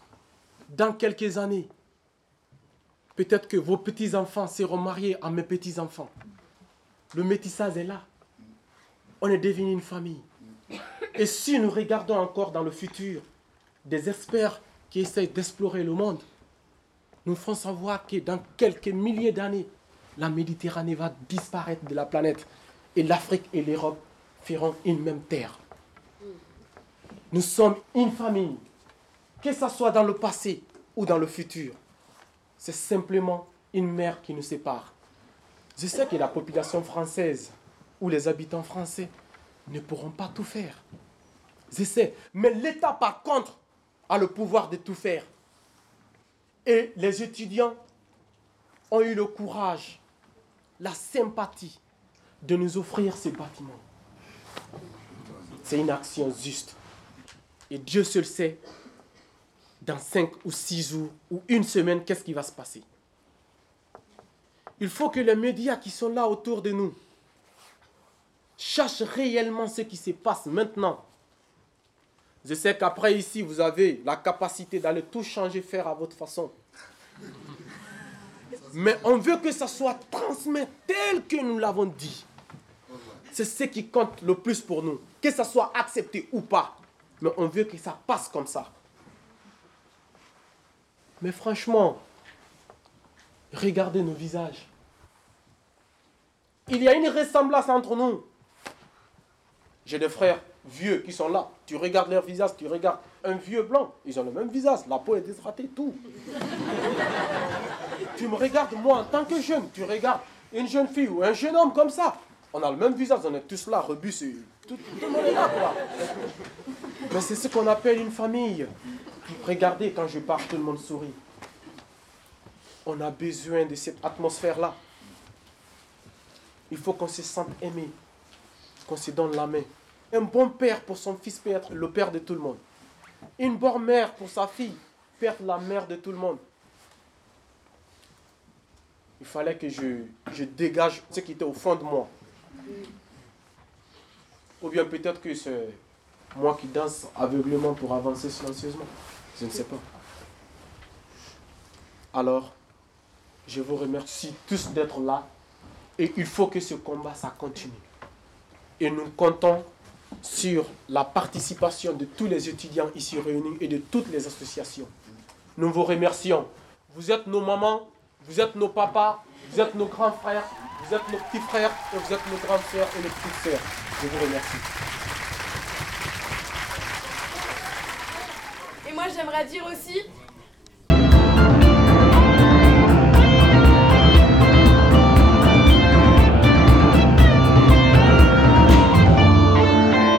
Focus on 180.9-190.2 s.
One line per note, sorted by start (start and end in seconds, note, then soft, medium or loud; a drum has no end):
180.90 181.13 C3 medium
180.90 181.37 E5 medium
181.11 182.38 D2 medium
181.11 181.46 D2 medium
181.11 189.16 C4 medium
181.11 182.87 D4 medium
181.11 182.88 F4 medium
181.11 kick loud
181.11 floor tom medium
181.11 shaker medium
181.36 182.37 A3 medium
181.36 181.44 F5 medium
181.36 floor tom medium
181.36 shaker medium
181.50 181.89 F2 medium
181.50 mid tom medium
181.61 182.62 F4 medium
181.61 182.14 D5 medium
181.61 kick medium
181.61 shaker medium
181.87 182.11 A1 medium
181.87 183.90 C4 medium
181.87 floor tom medium
181.87 shaker medium
182.00 floor tom medium
182.12 182.89 D3 medium
182.12 182.84 C5 medium
182.12 kick medium
182.12 floor tom medium
182.12 shaker medium
182.25 182.60 D2 medium
182.38 182.89 A3 medium
182.38 mid tom medium
182.38 shaker medium
182.51 floor tom medium
182.63 182.75 A1 medium
182.63 182.89 F4 medium
182.63 kick loud
182.63 mid tom medium
182.63 shaker medium
182.75 floor tom medium
182.88 183.48 C2 medium
182.88 183.13 C3 medium
182.88 185.14 A#3 medium
182.88 185.14 E4 medium
182.88 floor tom medium
182.88 shaker medium
183.13 184.40 C3 medium
183.13 183.54 C5 medium
183.13 kick loud
183.13 floor tom medium
183.13 shaker medium
183.39 184.39 E4 medium
183.39 floor tom medium
183.39 shaker medium
183.51 183.91 C3 medium
183.51 183.91 A#4 medium
183.51 mid tom medium
183.64 184.65 C5 medium
183.64 kick medium
183.64 shaker medium
183.89 184.13 C2 medium
183.89 184.91 G4 medium
183.89 184.17 C5 medium
183.89 floor tom medium
183.89 shaker medium
184.02 floor tom medium
184.14 185.20 C4 medium
184.14 184.40 E5 loud
184.14 kick loud
184.14 floor tom medium
184.14 shaker medium
184.28 184.40 C2 medium
184.40 185.16 E4 medium
184.40 184.88 C5 medium
184.40 mid tom medium
184.40 shaker medium
184.53 184.76 A#1 medium
184.53 floor tom medium
184.66 185.20 C5 medium
184.66 kick loud
184.66 mid tom medium
184.66 shaker medium
184.78 floor tom medium
184.91 185.18 C3 medium
184.91 185.17 G4 medium
184.91 185.40 D5 medium
184.91 floor tom medium
184.91 shaker medium
185.16 185.51 D2 medium
185.16 186.43 D2 medium
185.16 186.91 D4 medium
185.16 186.91 F4 medium
185.16 kick loud
185.16 floor tom medium
185.16 shaker medium
185.42 186.41 A3 medium
185.42 185.69 D5 medium
185.42 floor tom medium
185.42 shaker medium
185.54 185.94 F2 medium
185.54 mid tom medium
185.67 186.67 F4 medium
185.67 186.19 C5 medium
185.67 kick medium
185.67 shaker medium
185.92 186.15 A1 medium
185.92 186.93 C4 medium
185.92 floor tom medium
186.04 floor tom medium
186.17 186.94 D3 medium
186.17 186.26 A4 medium
186.17 kick loud
186.17 floor tom medium
186.17 shaker medium
186.31 186.65 D2 medium
186.42 186.93 A3 medium
186.42 186.94 D5 medium
186.42 mid tom medium
186.42 shaker medium
186.55 floor tom medium
186.67 186.79 G1 medium
186.67 186.93 F4 medium
186.67 kick loud
186.67 mid tom medium
186.67 shaker medium
186.80 floor tom medium
186.92 187.52 C2 medium
186.92 187.18 C3 medium
186.92 189.18 A#3 medium
186.92 189.18 E4 medium
186.92 187.01 E5 medium
186.92 floor tom medium
186.92 shaker medium
187.18 188.45 C3 medium
187.18 187.66 D5 medium
187.18 kick loud
187.18 floor tom medium
187.18 shaker medium
187.44 188.43 E4 medium
187.44 shaker medium
187.55 187.95 C3 medium
187.55 mid tom medium
187.69 188.68 C5 medium
187.69 187.94 C5 medium
187.69 kick medium
187.69 shaker medium
187.93 188.17 C2 medium
187.93 188.94 G4 medium
187.93 188.91 A#4 medium
187.93 floor tom medium
187.93 mid tom medium
187.93 shaker medium
188.07 floor tom medium
188.18 189.20 C4 medium
188.18 kick medium
188.18 floor tom medium
188.18 shaker medium
188.31 188.43 C2 medium
188.44 189.20 E4 medium
188.44 mid tom medium
188.56 188.80 A#1 medium
188.56 floor tom medium
188.69 189.20 C5 medium
188.69 kick loud
188.69 snare medium
188.69 shaker medium
188.94 189.17 A1 medium
188.94 189.20 G4 medium
188.94 189.01 C5 medium
188.94 mid tom medium
188.94 shaker medium
189.06 floor tom medium
189.17 189.69 D2 medium
189.17 189.45 A2 medium
189.17 189.44 D3 loud
189.17 190.18 A3 medium
189.17 190.18 D4 medium
189.17 190.18 F4 medium
189.17 189.58 D5 medium
189.45 189.69 A2 medium
189.45 189.71 D3 medium
189.55 189.93 A4 medium
189.69 189.96 D2 medium
189.69 189.95 A2 medium
189.69 189.95 D3 medium
189.93 190.18 D2 medium
189.93 190.18 A2 medium
189.93 190.18 D3 medium
189.93 190.18 C5 medium